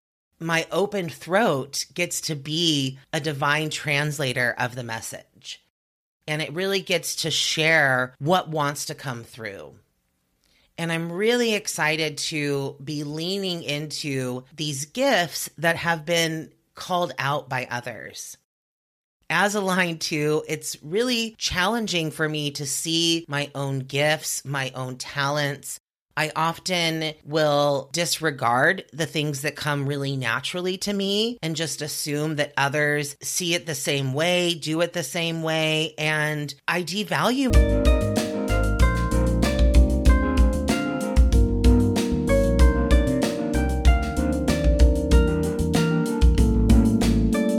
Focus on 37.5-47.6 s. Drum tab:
HH |xxxxx-xxxxxxx-xx|x-xxx-xxx-xxx-ox|x-xxx-xxx-xxx-xx|xxxxx-xxx-xxx-xx|
SD |----o-o--o--o---|----o-------o---|----o----o--o---|----o-------o---|
BD |o-o-----o----oo-|o-o----oo-o-----|o-o-----o----oo-|o------oo-o-----|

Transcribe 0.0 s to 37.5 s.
My open throat gets to be a divine translator of the message. And it really gets to share what wants to come through. And I'm really excited to be leaning into these gifts that have been called out by others. As a line two, it's really challenging for me to see my own gifts, my own talents. I often will disregard the things that come really naturally to me and just assume that others see it the same way, do it the same way, and I devalue